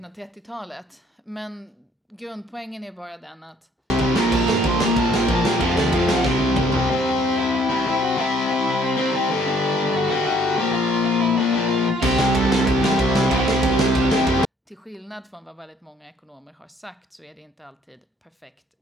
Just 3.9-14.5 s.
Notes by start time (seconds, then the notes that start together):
Already playing: C3 G3 C4
3.98 C2 C3 G3 C4, kick, ride
4.15 A#1 A#2 F3 A#3, snare
4.31 A#1 A#2 F3 A#3 A#5, kick, crash
4.36 A#2
4.48 G2, snare
4.64 A#1 A#2 F3 A#3, kick, ride
4.68 C6
4.80 A#1 A#2 F3 A#3, snare
4.84 A#5
4.96 A#1 A#2 F3 A#3 A5, kick, ride
5.12 A#1 G5, snare
5.28 A#1 A#2 F3 A#3, kick, ride
5.33 A5
5.43 A#2 F3 A#3 G5, snare
5.61 F1 F2 C3 F3 F5, kick, ride
5.76 D2 D5, snare
5.93 F1 F2 C3 F3 F5, kick, ride
6.08 B1 F2 C3 F3, snare
6.24 C2 C3 G3 C4, kick, snare
6.39 C2
6.56 C2 C3 G3 C4, kick, mid tom
6.72 C2 C3 G3 C4, floor tom
6.89 C3 G3 C4 C5
7.38 E4 E5
7.53 E4 E5
7.69 C3 G3 C4
7.86 C3 G3 C4
8.02 F#4 F#5
8.17 C3 G3 C4 E4 E5
8.51 E4 E5
8.82 C4 C5
8.97 C3 G3 C4 C5
9.13 C3 G3 C4
9.30 G2 D3 G3
9.47 D4 D5
9.96 F#4 F#5
10.09 G2 D3 G3 F#4 F#5
10.26 G2 D3 G3
10.57 A#2 F3 A#3 G4 G5
10.72 F4 F5
11.05 F4 F5
11.20 E4 E5
11.37 A#2 F3 A#3 D4 D5
11.53 A#2 F3 A#3 D4 D5
11.68 F4 F5
12.02 C2 C3 G3 C4 G4 G5, kick, crash
12.18 C2, snare
12.35 C2 A4 A5, kick, ride
12.50 C2, snare
12.66 C2 C3 G3 C4 G4 G5, kick, ride
12.82 A1 G3 C4, snare
12.86 C3
12.97 C2 C3 G3 C4 E4 E5, kick, ride
13.15 C2, snare
13.30 C2 C3 G3 C4 G4 G5, kick, ride
13.48 C2, snare
13.63 C2 G4 G5, kick, ride
13.79 C2, snare
13.94 C2 C3 G3 C4, kick, ride
14.10 A1 C3 G3 C4, snare
14.26 F#1 C3 G3 C4, kick, ride
14.42 G2